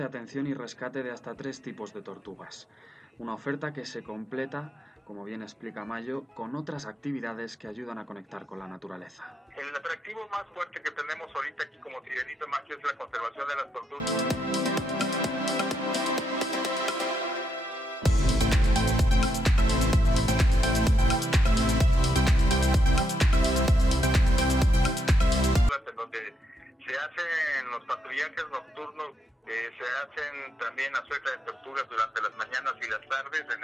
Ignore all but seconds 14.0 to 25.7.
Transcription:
Already playing: E3 A3 C4 E4 G4 C5 E5, riser
14.07 open hi-hat
14.19 closed hi-hat
14.30 G3 C4 E4 C5 E5, kick, closed hi-hat
14.54 open hi-hat
14.65 G3 C4 E4 C5 G5, closed hi-hat
14.77 kick, closed hi-hat
14.89 closed hi-hat
15.00 G3 C4 E4 C5 G5, open hi-hat, high woodblock
15.13 closed hi-hat
15.24 G3 C4 E4 C5 E5, kick, closed hi-hat
15.48 open hi-hat
15.59 G3 C4 E4 C5 G5, closed hi-hat, high woodblock
15.71 kick, closed hi-hat
15.93 G3 C4 E4 C5 G5, open hi-hat
16.06 closed hi-hat
16.17 G3 C4 E4 C5 E5, kick, closed hi-hat
16.41 kick, open hi-hat
16.52 G3 C4 E4 C5 G5, closed hi-hat
16.64 G3 C4 E4 C5 E5, kick, closed hi-hat
16.77 closed hi-hat
16.88 kick, open hi-hat, high woodblock
16.99 G3 C4 E4 C5 G5, closed hi-hat
18.05 A1 C3 E3 A3 C4 E4 C5 E5, kick, closed hi-hat, crash, impact, shaker
18.18 shaker
18.29 open hi-hat
18.41 A1 A3 C4 E4 C5 G5, closed hi-hat, shaker
18.52 kick, clap, closed hi-hat, shaker
18.64 closed hi-hat, shaker
18.76 A1 A3 C4 E4 C5 G5, open hi-hat
18.88 closed hi-hat, shaker
18.99 kick, closed hi-hat, shaker
19.11 A1 A3 C4 E4 C5 G5, shaker
19.23 open hi-hat, high woodblock
19.34 closed hi-hat, shaker
19.46 kick, clap, closed hi-hat, shaker
19.58 A1 A3 C4 E4 C5 E5, high woodblock, shaker
19.69 open hi-hat
19.81 closed hi-hat, shaker
19.93 A1 G3 A3 C4 E4 C5 E5, kick, closed hi-hat, shaker
20.05 shaker
20.16 open hi-hat
20.28 A1 A3 C4 E4 C5 G5, closed hi-hat, shaker
20.40 kick, clap, closed hi-hat, shaker
20.52 closed hi-hat, shaker
20.63 A1 A3 C4 E4 C5 G5, open hi-hat
20.75 closed hi-hat, shaker
20.87 kick, closed hi-hat, shaker
20.98 A1 A3 C4 E4 C5 G5, shaker
21.10 open hi-hat, high woodblock
21.22 closed hi-hat, shaker
21.33 kick, clap, closed hi-hat, shaker
21.45 A1 A3 C4 E4 C5 E5, high woodblock, shaker
21.57 open hi-hat
21.69 closed hi-hat, shaker
21.80 C2 G3 C4 E4 C5 E5, kick, closed hi-hat, shaker
21.93 shaker
22.04 open hi-hat
22.16 C2 G3 C4 E4 C5 G5, closed hi-hat, shaker
22.27 kick, clap, closed hi-hat, shaker
22.39 closed hi-hat, shaker
22.51 C2 G3 C4 E4 C5 G5, open hi-hat
22.63 closed hi-hat, shaker
22.74 kick, closed hi-hat, shaker
22.86 C2 G3 C4 E4 C5 G5, shaker
22.98 open hi-hat, high woodblock
23.09 closed hi-hat, shaker
23.21 kick, clap, closed hi-hat, shaker
23.33 C2 G3 C4 E4 C5 E5, high woodblock, shaker
23.44 open hi-hat
23.56 closed hi-hat, shaker
23.68 C2 G3 C4 E4 C5 E5, kick, closed hi-hat, shaker
23.80 closed hi-hat, shaker
23.91 open hi-hat
24.03 C2 G3 C4 E4 C5 G5, closed hi-hat, shaker
24.15 kick, clap, closed hi-hat, shaker
24.27 closed hi-hat, shaker
24.38 C2 G3 C4 E4 C5 G5, open hi-hat
24.50 closed hi-hat, shaker
24.62 kick, closed hi-hat, shaker
24.73 C2 G3 C4 E4 C5 G5, shaker
24.85 open hi-hat, high woodblock
24.97 closed hi-hat, shaker
25.08 kick, clap, closed hi-hat, shaker
25.20 C2 G3 C4 E4 C5 E5, high woodblock, shaker
25.32 open hi-hat
25.44 closed hi-hat, shaker
25.55 A#1 D3 F3 A#3 D4 F4 D5 F5, kick, closed hi-hat, shaker

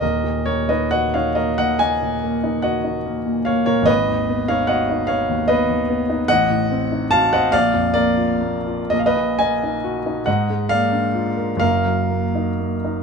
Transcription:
0.00 D#1 D#2 A#4 D#5
0.24 A#2
0.46 A#3 A#4 C#5
0.69 D#4 B4 D#5
0.91 F#4 D#5 F#5
1.14 D#4 C#5 F5
1.35 A#3 A#4 D#5
1.58 A#2 D#5 F#5
1.79 A#3 D#5 G#5
2.02 A#2
2.23 A#3
2.44 D#4
2.62 F#4 D#5 F#5
2.84 D#4
3.06 A#3
3.26 A#2
3.45 A#3 C#5 F5
3.66 A#2 A#4 C#5
3.83 G#1 D#5
3.87 B4
4.08 D#2
4.28 B3
4.48 D#4 C#5 F5
4.67 F#4 D#5 F#5
4.89 D#4
5.07 B3 C#5 F5
5.29 D#2
5.48 B3 B4 D#5
5.69 D#2
5.89 B3
6.10 D#4
6.28 A1 D#5 F#5
6.50 A2
6.71 C4
6.92 D#4
7.11 F#4 F5 A5
7.33 C5 D#5 F#5
7.52 A#1 D5 F5
7.74 F2
7.94 A#3 A#4 D5
8.17 F4
8.41 A#3
8.66 F4
8.90 A#1 D#5
8.99 F5
9.06 B4 D#5
9.16 A#2
9.39 A#3 D#5 G#5
9.63 D#4
9.84 F#4
10.06 D#4
10.26 G#2 D#5 F#5
10.49 G#3
10.69 A#3 D5 F5
10.92 D4
11.14 F4
11.37 A#4
11.57 F#1 F#2 F5
11.61 A#4
11.86 F#3
12.10 A#3
12.35 D#4
12.59 A#3
12.85 D#4

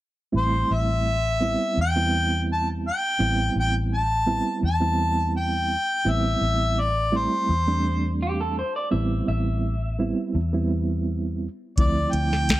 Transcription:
0.32 A1 G3 A3 C4 E4
0.37 C5
0.71 A1 E5
1.41 G3 B3 C4 E4
1.77 E2 G5
1.96 G3 B3 C4 E4
2.52 A5
2.88 G5
3.19 A1 G3 B3 C4 E4
3.56 A1
3.60 G5
3.94 A5
4.26 G3 B3 C4 E4
4.63 E2 A5
4.80 G3 B3 C4 E4
5.37 G5
6.05 A1 G3 B3 C4 E4
6.10 E5
6.41 A1
6.81 D5
7.12 G3 A3 C4 E4
7.16 C5
7.49 E2
7.68 G3 A3 C4 D4
8.22 G4
8.41 A4
8.59 C5
8.76 D5
8.91 A1 G3 B3 C4 E4 E5
9.28 A1 E5
9.99 G3 B3 C4 E4
10.35 E2
10.53 G3 B3 C4 E4
11.78 D2 F3 A3 C4 E4 D5, kick, closed hi-hat
12.12 D2 G5, closed hi-hat
12.33 snare
12.49 kick, snare, closed hi-hat

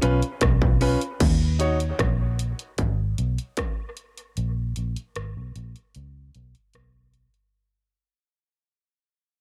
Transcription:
0.01 B1 C#4 F4 B4, closed hi-hat
0.22 closed hi-hat
0.41 B1, kick, cross-stick, closed hi-hat
0.62 F4 B4, kick
0.81 C#4 F4 B4, open hi-hat
1.01 closed hi-hat
1.20 D#2, kick, closed hi-hat, crash
1.59 D#4 F#4 C#5, closed hi-hat
1.80 closed hi-hat
1.99 A#1, kick, cross-stick, closed hi-hat
2.39 closed hi-hat
2.59 closed hi-hat
2.78 G#1, kick, closed hi-hat
3.18 B1, closed hi-hat
3.38 closed hi-hat
3.57 kick, cross-stick, closed hi-hat
3.97 closed hi-hat
4.18 closed hi-hat
4.37 A#1, closed hi-hat
4.76 A#1, closed hi-hat
4.96 closed hi-hat
5.16 G#1, cross-stick, closed hi-hat
5.37 B1
5.56 A#1, closed hi-hat
5.76 closed hi-hat
5.95 C#2, closed hi-hat
6.35 B1, closed hi-hat
6.55 closed hi-hat
6.74 B1, cross-stick, closed hi-hat
7.14 closed hi-hat
7.34 closed hi-hat

